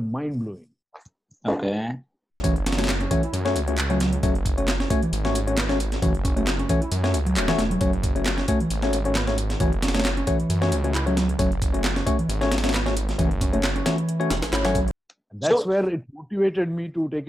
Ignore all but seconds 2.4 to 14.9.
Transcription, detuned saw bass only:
X:1
M:4/4
L:1/16
Q:"Swing 16ths" 1/4=134
K:F#m
V:1 name="Detuned saw bass" clef=bass
F,,,4- F,,, z3 F,,2 C,,4- C,, z | F,,,4- F,,, z3 G,,,6- G,,, z | F,,,4- F,,, z3 F,,2 C,,2 E,,, z E,,, z | F,,,4- F,,, z3 G,,,6- G,,, z |
F,,,4- F,,, z3 F,,2 C,,4- C,, z | F,,,4- F,,, z3 G,,,6- G,,, z | F,,,4- F,,, z4 z E,,, G,,, G,,,3 z |]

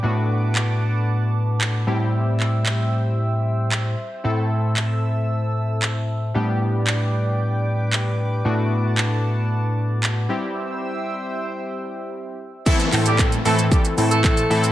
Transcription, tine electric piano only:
X:1
M:4/4
L:1/8
Q:1/4=114
K:Ador
V:1 name="Tine electric piano" clef=bass
A,,6- A,, A,,- | A,,6- A,, z | A,,8 | A,,8 |
A,,6- A,, z | z8 | z A,,2 A,, z A,,2 A,, |]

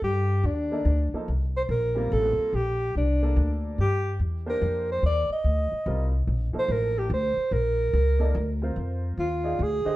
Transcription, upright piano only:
X:1
M:3/4
L:1/8
Q:"Swing" 1/4=144
K:Cdor
V:1 name="Upright piano"
z3 [B,EAd] z [F,B,EA] | z3 [G,B,CF]3 | z3 [B,DAd]3 | z3 [B,DGc]3 |
z4 [G,CFB] z | z [F,B,EA]3 z2 | z3 [B,EAd] z [CFBc]- | [K:Fdor] [CFBc]2 z [EAdf] z [D,Gce] |]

